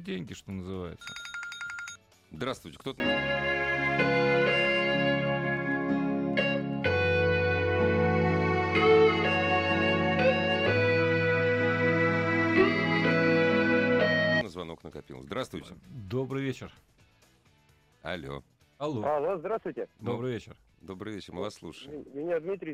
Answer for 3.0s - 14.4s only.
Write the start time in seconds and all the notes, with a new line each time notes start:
Already playing: G#3 C#5
3.03 C#2 C#3 G#3 C#4 F4 G#4
3.74 C#4 F4 G#4
3.98 C#3 F3 G#3 C#4 F4 G#4 B4
4.46 G#3 C#4 F4 G#4 C#5
4.93 F3 G#3 C#4
5.17 C#4 F4 G#4
5.41 G#3 C#4 F4 G#4
5.64 C#4 F4 G#4
5.88 C#3 F3 G#3 C#4 F4 G#4
6.36 G#3 C#4 F4 G#4 C#5
6.83 F#2 C#3 E3 A3 C#4 F#4 A4 B4
7.55 E3 A3 C#4 A4
7.79 F#2 C#3 E3 F#3 A3 C#4 E4 A4
8.26 E3 A3 C#4 A4
8.50 E3 A3 C#4 A4
8.74 F#3 A3 E4 A4
8.97 E3 A3 C#4 A4
9.09 G#4
9.21 E3 A3 C#4 A4 C#5
9.45 E3 A3 C#4 A4
9.69 F#2 C#3 E3 F#3 A3 C#4 E4 A4
10.16 E3 A3 C#4 A4 C#5
10.64 G#2 E3 G#3 B3 E4 G#4 B4
11.36 B3 E4 G#4
11.60 G#3 B3 E4 G#4
12.07 G#3 B3 E4 G#4
12.55 G#3 B3 C#4 E4 G#4
12.79 B3 E4 G#4
13.02 G#3 B3 E4 G#4 B4
13.26 B3 E4 G#4
13.50 G#3 B3 E4 G#4
13.97 G#3 B3 E4 G#4 D#5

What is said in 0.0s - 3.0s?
деньги, что называется. Здравствуйте, кто-то